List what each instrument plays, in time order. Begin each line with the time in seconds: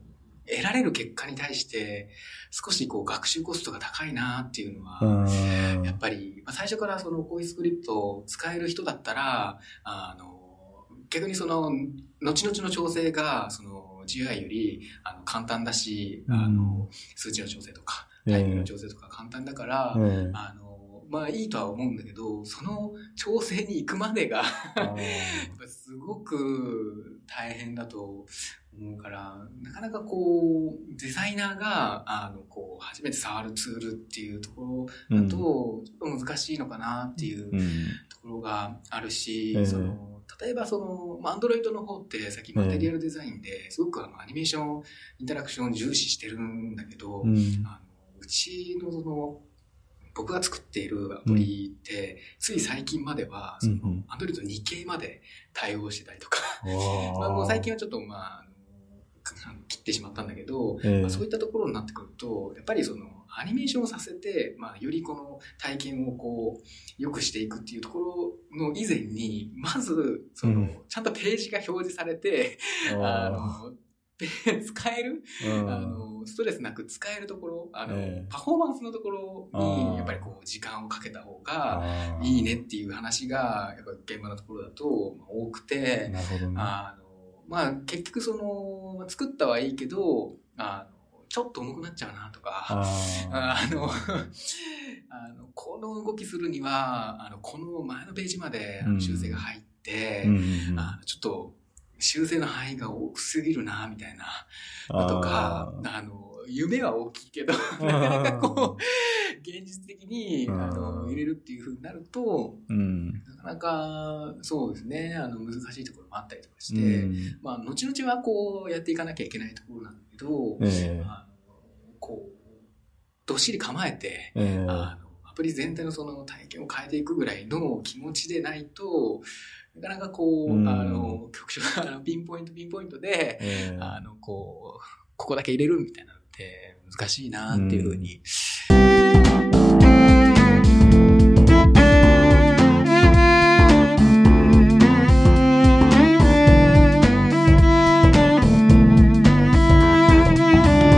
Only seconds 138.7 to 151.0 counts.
Already playing: slap bass C2, tine electric piano G3 B3 C4 E4 B4, cello G4
138.97 muted slap bass stroke, closed hi-hat
139.14 slap bass B1, kick, closed hi-hat
139.25 slap bass B1, snare, clap, closed hi-hat, tambourine
139.51 slap bass A1, tine electric piano G3 A3 C4 E4 A4, open hi-hat, tambourine
139.70 closed hi-hat
139.80 cello C4, kick, closed hi-hat, tambourine
140.08 kick, closed hi-hat, tambourine
140.25 closed hi-hat
140.36 slap bass G1, cello B3, snare, clap, closed hi-hat, tambourine
140.64 cello A3, kick, open hi-hat, tambourine
140.81 slap bass A1, kick, closed hi-hat
140.90 slap bass F1, tine electric piano F3 A3 C4 E4 A4, kick, closed hi-hat
141.09 kick
141.19 muted slap bass stroke, kick, closed hi-hat
141.36 slap bass E1, kick, closed hi-hat
141.47 slap bass E1, cello E4, kick, closed hi-hat
141.64 kick
141.75 slap bass C#2, cello D4, kick, open hi-hat
141.92 kick, closed hi-hat
142.02 slap bass D2, tine electric piano D3 A3 C4 F4, kick, closed hi-hat
142.31 kick, closed hi-hat
142.47 closed hi-hat
142.58 slap bass F2, cello C4, snare, clap, closed hi-hat
142.86 cello F4, open hi-hat
143.03 slap bass F2, kick, closed hi-hat
143.14 cello F4, kick, closed hi-hat
143.42 muted slap bass stroke, closed hi-hat
143.59 slap bass D2, kick, closed hi-hat
143.69 slap bass D2, cello D4, snare, clap, closed hi-hat
143.97 slap bass C#2, cello A3, open hi-hat
144.14 closed hi-hat
144.24 slap bass D2, tine electric piano D3 A3 C4 F4, kick, closed hi-hat
144.53 kick, closed hi-hat
144.70 closed hi-hat
144.80 slap bass F2, cello B3, snare, clap, closed hi-hat
145.08 cello C4, kick, open hi-hat
145.25 slap bass F2, kick, closed hi-hat
145.36 closed hi-hat
145.64 muted slap bass stroke, kick, closed hi-hat
145.81 slap bass D2, closed hi-hat
145.92 slap bass D2, cello E4, snare, clap, closed hi-hat
146.20 slap bass D#2, cello D4, kick, open hi-hat
146.37 closed hi-hat
146.46 slap bass E1, tine electric piano D3 G3 B3 E4, kick, closed hi-hat
146.75 kick, closed hi-hat
146.92 closed hi-hat
147.03 slap bass G1, cello B3, snare, clap, closed hi-hat
147.30 cello E4, open hi-hat
147.47 slap bass G1, kick, closed hi-hat
147.58 cello E4, kick, closed hi-hat
147.86 muted slap bass stroke, closed hi-hat
148.03 slap bass E1, kick, closed hi-hat
148.14 slap bass E1, cello D4, snare, clap, closed hi-hat
148.38 slap bass D#1, cello B3
148.42 cello A3, open hi-hat
148.59 closed hi-hat
148.68 slap bass E1, tine electric piano D3 G3 B3 E4, kick, closed hi-hat
148.97 kick, closed hi-hat
149.14 closed hi-hat
149.25 slap bass G1, cello B3, snare, clap, closed hi-hat
149.53 cello E4, kick, open hi-hat
149.70 slap bass G1, kick, closed hi-hat
149.81 slap bass E2, closed hi-hat
150.08 slap bass E2, kick, closed hi-hat
150.25 slap bass E1, closed hi-hat
150.36 cello E4, closed hi-hat, high tom
150.53 slap bass B1, mid tom
150.64 slap bass C2, cello D4, mid tom, open hi-hat
150.81 slap bass C#2, closed hi-hat, floor tom
150.90 slap bass D2, tine electric piano D3 A3 C4 E4, kick, closed hi-hat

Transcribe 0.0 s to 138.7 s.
得られる結果に対して、少しこう学習コストが高いなっていうのは、ー、やっぱり、まあ、最初からそのコイスクリプトを使える人だったら、あの、逆にその、後々の調整が、その、GUI より、あの、簡単だし、あの、数値の調整とか、タイミングの調整とか簡単だから、えーあの、まあいいとは思うんだけど、その調整に行くまでが、すごく大変だと思うから、なかなかこう、デザイナーが、あの、こう、初めて触るツールっていうところだと、ちょっと難しいのかなっていううん。ところがあるし、ええ。その、例えばその、まあ、アンドロイドの方って、さっきマテリアルデザインで、すごくあの、アニメーション、インタラクションを重視してるんだけど、うん。あの、うちのその、僕が作っているアプリって、つい最近までは、そのうんうん、アンドロイド2系まで対応してたりとか、まあもう最近はちょっとまあ、切ってしまったんだけど、ええ。まあ、そういったところになってくると、やっぱりその、アニメーションをさせて、まあ、よりこの体験をこう、良くしていくっていうところの以前に、まず、その、うん。ちゃんとページが表示されて、ああの、で使えるーうん。あの、ストレスなく使えるところ、あの、ええ。パフォーマンスのところに、やっぱりこう、時間をかけた方が、いいねっていう話が、やっぱ現場のところだと、まあ多くて、なるほどね。あの、まあ、結局その、まあ作ったはいいけど、あの、ちょっと重くなっちゃうなとか、ああの、あの、この動きするには、あの、この前のページまで修正が入って、ーうんうん。あのちょっと、修正の範囲が多くすぎるな、みたいな。とか、あの、夢は大きいけど、なかなかこう、現実的に、あうの、ん入れるっていう風になると、う、うん。なかなか、そうですね、あの、難しいところもあったりとかして、うん。まあ、後々はこう、やっていかなきゃいけないところなんだけど、ええ。あの、こう、どっしり構えて、ええ。あの、アプリ全体のその体験を変えていくぐらいの気持ちでないと、なかなかこう、うん。あの、局所、あの、ピンポイントピンポイントで、ええ。あの、こう、ここだけ入れるみたいなのって難しいなっていうふうに